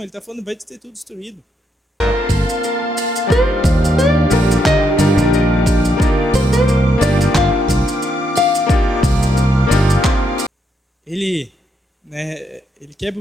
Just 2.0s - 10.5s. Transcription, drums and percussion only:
2.29 kick medium
2.29 open hi-hat loud
2.29 shaker medium
2.49 shaker medium
2.64 shaker medium
2.97 open hi-hat medium
2.97 shaker medium
3.16 shaker medium
3.30 kick loud
3.30 shaker medium
3.63 kick loud
3.63 open hi-hat medium
3.63 shaker medium
3.85 shaker medium
3.99 shaker medium
4.31 open hi-hat medium
4.31 shaker medium
4.51 shaker medium
4.65 kick loud
4.65 clap medium
4.65 shaker medium
4.98 open hi-hat medium
4.98 shaker medium
5.18 shaker medium
5.34 shaker soft
5.66 kick medium
5.66 open hi-hat medium
5.66 shaker medium
5.85 shaker medium
6.00 kick loud
6.00 shaker soft
6.33 open hi-hat medium
6.33 shaker medium
6.53 shaker medium
6.69 shaker soft
7.01 open hi-hat medium
7.01 shaker medium
7.21 shaker medium
7.35 kick loud
7.35 clap medium
7.35 shaker medium
7.68 kick medium
7.68 open hi-hat medium
7.68 shaker medium
7.88 shaker medium
8.02 shaker soft
8.35 open hi-hat medium
8.35 shaker medium
8.55 shaker medium
8.69 kick loud
8.69 shaker medium
9.03 kick loud
9.03 open hi-hat loud
9.03 shaker medium
9.23 shaker medium
9.37 shaker soft
9.71 open hi-hat medium
9.71 shaker medium
9.90 shaker medium
10.04 kick loud
10.04 clap medium
10.04 shaker soft
10.38 open hi-hat medium
10.38 shaker medium

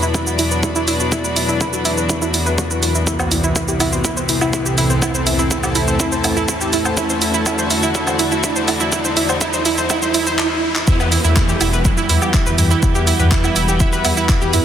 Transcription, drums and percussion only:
0.03 shaker soft
0.14 kick loud
0.14 mid tom medium
0.14 shaker medium
0.27 shaker soft
0.39 open hi-hat loud
0.39 shaker medium
0.51 shaker soft
0.63 kick loud
0.63 mid tom medium
0.63 shaker medium
0.76 shaker soft
0.88 mid tom medium
0.88 open hi-hat loud
0.88 shaker medium
1.00 shaker soft
1.12 kick loud
1.12 mid tom medium
1.12 shaker medium
1.24 shaker soft
1.36 open hi-hat loud
1.36 shaker soft
1.49 mid tom medium
1.49 shaker soft
1.61 kick loud
1.61 mid tom medium
1.61 shaker medium
1.73 shaker soft
1.85 open hi-hat loud
1.85 shaker medium
1.98 shaker soft
2.09 kick loud
2.09 mid tom medium
2.09 shaker medium
2.22 shaker soft
2.34 open hi-hat loud
2.34 shaker medium
2.46 shaker soft
2.58 kick loud
2.58 mid tom medium
2.58 shaker medium
2.71 shaker soft
2.83 mid tom medium
2.83 open hi-hat loud
2.83 shaker medium
2.95 shaker soft
3.07 kick loud
3.07 mid tom medium
3.07 shaker medium
3.19 low woodblock medium
3.19 shaker soft
3.31 open hi-hat loud
3.31 mid tom medium
3.31 shaker soft
3.44 shaker soft
3.56 kick loud
3.56 shaker medium
3.68 shaker soft
3.80 open hi-hat medium
3.80 mid tom medium
3.80 low woodblock medium
3.80 shaker medium
3.93 shaker soft
4.04 kick loud
4.04 mid tom medium
4.04 shaker medium
4.17 shaker soft
4.29 open hi-hat loud
4.29 mid tom medium
4.29 shaker medium
4.41 low woodblock medium
4.41 shaker soft
4.53 kick loud
4.53 mid tom medium
4.53 shaker medium
4.66 shaker soft
4.78 mid tom loud
4.78 open hi-hat medium
4.78 mid tom medium
4.78 shaker medium
4.90 shaker soft
5.02 kick loud
5.02 mid tom medium
5.02 low woodblock medium
5.02 shaker medium
5.15 shaker soft
5.27 open hi-hat loud
5.27 mid tom medium
5.27 shaker medium
5.39 mid tom medium
5.39 shaker soft
5.51 kick loud
5.51 mid tom medium
5.51 shaker medium
5.63 low woodblock medium
5.63 shaker soft
5.75 open hi-hat medium
5.75 mid tom medium
5.75 shaker medium
5.88 shaker soft
6.00 kick loud
6.00 mid tom medium
6.00 shaker medium
6.12 shaker soft
6.24 open hi-hat loud
6.24 mid tom medium
6.24 low woodblock medium
6.24 shaker medium
6.37 shaker soft
6.48 kick loud
6.48 mid tom medium
6.48 shaker medium
6.61 shaker soft
6.73 mid tom loud
6.73 open hi-hat medium
6.73 mid tom loud
6.73 shaker medium
6.85 low woodblock medium
6.85 shaker soft
6.97 kick loud
6.97 mid tom medium
6.97 shaker medium
7.10 mid tom medium
7.10 shaker soft
7.22 open hi-hat loud
7.22 mid tom medium
7.22 shaker medium
7.34 mid tom medium
7.34 shaker soft
7.46 kick loud
7.46 mid tom loud
7.46 low woodblock medium
7.46 shaker medium
7.58 mid tom medium
7.58 shaker soft
7.70 open hi-hat medium
7.70 mid tom medium
7.70 shaker medium
7.83 mid tom medium
7.83 shaker soft
7.95 kick loud
7.95 mid tom medium
7.95 mid tom loud
7.95 shaker medium
8.07 mid tom medium
8.07 low woodblock soft
8.07 shaker soft
8.19 open hi-hat loud
8.19 mid tom loud
8.19 shaker medium
8.32 mid tom medium
8.32 shaker soft
8.44 kick loud
8.44 mid tom loud
8.44 shaker medium
8.56 mid tom medium
8.56 shaker soft
8.68 mid tom loud
8.68 open hi-hat medium
8.68 mid tom loud
8.68 low woodblock medium
8.68 shaker medium
8.80 mid tom medium
8.80 shaker soft
8.92 kick loud
8.92 mid tom loud
8.92 shaker medium
9.05 mid tom loud
9.05 shaker soft
9.17 open hi-hat loud
9.17 mid tom loud
9.17 shaker medium
9.29 mid tom medium
9.29 low woodblock soft
9.29 shaker soft
9.41 kick loud
9.41 mid tom loud
9.41 shaker medium
9.53 mid tom loud
9.53 shaker soft
9.65 open hi-hat medium
9.65 mid tom loud
9.65 shaker medium
9.78 mid tom medium
9.78 shaker soft
9.90 kick loud
9.90 mid tom loud
9.90 low woodblock medium
9.90 shaker medium
10.02 mid tom medium
10.02 shaker soft
10.14 open hi-hat loud
10.14 mid tom loud
10.14 shaker medium
10.27 mid tom medium
10.27 shaker soft
10.39 clap loud
10.75 clap medium
10.88 kick loud
10.88 shaker medium
11.00 low woodblock medium
11.00 shaker soft
11.12 open hi-hat loud
11.12 shaker medium
11.24 shaker soft
11.36 kick loud
11.36 clap loud
11.36 shaker medium
11.49 shaker soft
11.61 open hi-hat medium
11.61 low woodblock medium
11.61 shaker medium
11.73 shaker soft
11.85 kick loud
11.85 mid tom medium
11.85 shaker medium
11.97 shaker soft
12.09 open hi-hat loud
12.09 shaker medium
12.22 low woodblock medium
12.22 shaker soft
12.34 kick loud
12.34 clap loud
12.34 shaker medium
12.46 shaker soft
12.58 mid tom loud
12.58 open hi-hat medium
12.58 shaker medium
12.71 shaker soft
12.83 kick loud
12.83 low woodblock medium
12.83 shaker medium
12.95 shaker soft
13.07 open hi-hat loud
13.07 shaker medium
13.20 mid tom medium
13.20 shaker soft
13.31 kick loud
13.31 clap loud
13.31 shaker medium
13.44 low woodblock medium
13.44 shaker soft
13.56 open hi-hat loud
13.56 shaker medium
13.68 shaker soft
13.80 kick loud
13.80 shaker medium
13.93 shaker soft
14.05 open hi-hat loud
14.05 low woodblock soft
14.05 shaker medium
14.17 shaker soft
14.29 kick loud
14.29 clap loud
14.29 shaker medium
14.41 shaker soft
14.53 mid tom medium
14.53 open hi-hat loud
14.53 shaker medium

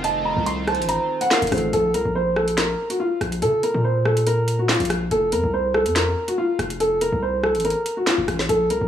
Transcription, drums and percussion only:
0.04 closed hi-hat medium
0.46 closed hi-hat medium
0.68 cross-stick loud
0.68 closed hi-hat soft
0.75 closed hi-hat medium
0.82 closed hi-hat medium
0.89 closed hi-hat medium
1.21 closed hi-hat medium
1.31 snare loud
1.31 clap loud
1.42 closed hi-hat medium
1.47 closed hi-hat medium
1.52 cross-stick loud
1.52 closed hi-hat medium
1.52 open hi-hat medium
1.58 closed hi-hat medium
1.73 closed hi-hat medium
1.94 closed hi-hat medium
2.36 cross-stick loud
2.48 closed hi-hat medium
2.58 snare loud
2.58 clap medium
2.58 closed hi-hat medium
2.90 closed hi-hat medium
3.21 cross-stick loud
3.21 closed hi-hat medium
3.32 closed hi-hat medium
3.42 closed hi-hat medium
3.63 closed hi-hat medium
4.05 cross-stick medium
4.17 closed hi-hat medium
4.27 closed hi-hat medium
4.48 closed hi-hat medium
4.69 snare loud
4.69 clap medium
4.69 closed hi-hat soft
4.75 closed hi-hat medium
4.80 closed hi-hat medium
4.85 closed hi-hat medium
4.90 cross-stick loud
4.90 closed hi-hat medium
5.11 closed hi-hat medium
5.32 closed hi-hat medium
5.74 cross-stick loud
5.86 closed hi-hat medium
5.96 snare loud
5.96 clap medium
5.96 closed hi-hat medium
6.28 closed hi-hat medium
6.59 cross-stick loud
6.59 closed hi-hat medium
6.70 closed hi-hat medium
6.80 closed hi-hat medium
7.01 closed hi-hat medium
7.44 cross-stick medium
7.55 closed hi-hat soft
7.60 closed hi-hat medium
7.65 closed hi-hat medium
7.70 closed hi-hat medium
7.86 closed hi-hat medium
8.07 snare loud
8.07 clap medium
8.07 closed hi-hat medium
8.28 cross-stick loud
8.28 closed hi-hat medium
8.39 snare medium
8.49 closed hi-hat medium
8.70 closed hi-hat medium

